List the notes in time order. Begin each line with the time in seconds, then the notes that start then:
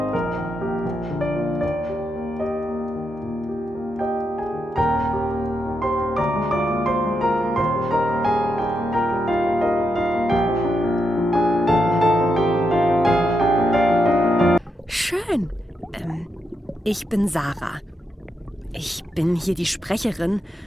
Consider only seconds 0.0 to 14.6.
Already playing: G#1 D#3 C4 G#4 D#5 F5
0.13 A#1 A#4
0.37 D#3
0.61 A#3 G4
0.85 A#1
1.10 D3
1.21 D5
1.35 A#3 F4
1.61 D#2 D5
1.89 G4
2.16 A#3
2.40 G4 D#5
2.69 A#3
2.96 D#3
3.23 A#2
3.49 G4
3.75 A#3
3.99 G4 D#5 G5
4.26 A#3
4.38 G#4 G#5
4.53 D#3
4.76 D#1 D#2 A#4 G5 A#5
4.96 D#3
5.13 G4
5.31 A#3
5.66 D#3
5.82 G4 C5 C6
6.02 A#3
6.16 D2 D5 A#5 D6
6.36 G#3
6.51 F4 D5 D6
6.70 A#3
6.86 C5 C6
7.05 G#3
7.21 F4 A#4 A#5
7.41 A#3
7.56 D#1 D#2 C5 C6
7.76 G3
7.91 D#4 A#4 A#5
8.09 A#3
8.25 G#4 G#5
8.43 G3
8.58 D#4 G4 G5
8.78 A#3
8.93 A#2 A#4 G5 A#5
9.12 G3
9.28 D#4 F4 F5
9.47 A#3
9.61 D#4 A#4 D#5
9.80 G3
9.96 D#4 F4 F5
10.14 A#3
10.30 A#1 G4 G5
10.48 F3
10.65 D4
10.83 A#3
11.17 F3
11.33 D4 G#4 G#5
11.52 A#3
11.67 A1 A4 F5 A5
11.86 F3
12.01 D#4 A4 A5
12.20 C4
12.36 G4 G5
12.55 F3
12.71 D#4 F4 F5
12.89 C4
13.05 A#1 G#4 F5 G#5
13.24 F3
13.40 D4 G4 G5
13.58 A#3
13.73 F4 D5 F5
13.90 F3
14.06 D4 D#4 D#5
14.24 A#3
14.39 F2 F4 D5 F5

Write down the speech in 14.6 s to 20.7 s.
schön. Ähm, ich bin Sarah. Ich bin hier die Sprecherin